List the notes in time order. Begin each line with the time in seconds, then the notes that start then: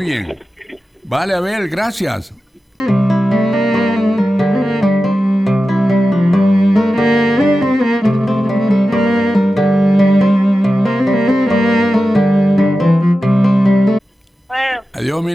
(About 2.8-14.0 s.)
Already playing: C4 G4
2.88 C3 G3
3.10 E4
3.31 G3 A3
3.53 A#3 D4
3.74 G2 D5
3.96 A3
4.18 G3 A#4
4.39 D3 G4
4.55 C4
4.61 A#3
4.82 G3 G4
5.04 G3 C4
5.46 C3
5.68 G3 E4
5.89 G3
6.12 F3 D4
6.33 G2 G3 D5
6.75 A3 A#4
6.96 D3 A#3 G4
7.40 G3 D4
7.61 C4
7.81 A#3
8.03 C3 A3
8.12 A3
8.20 A3
8.27 A3 C4
8.36 A3
8.42 A3
8.49 G3 A3
8.58 A3
8.69 G3 A4
8.91 G2 A#3 D5
9.34 G3 A#4
9.56 D3 G3 G4
9.99 G3
10.21 C4
10.64 C3
10.85 A#3 C4
11.00 C4
11.07 G3
11.14 A#3
11.28 C4 A4
11.50 G2 A#3 D5
11.93 A3 A#4
12.15 D3 G3 G4
12.58 D3 G3
12.80 E3 C4
13.02 F3
13.22 C3 G3
13.44 C4
13.65 G3
13.87 A3 A4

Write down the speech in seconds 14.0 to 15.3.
Bueno, Adiós, mi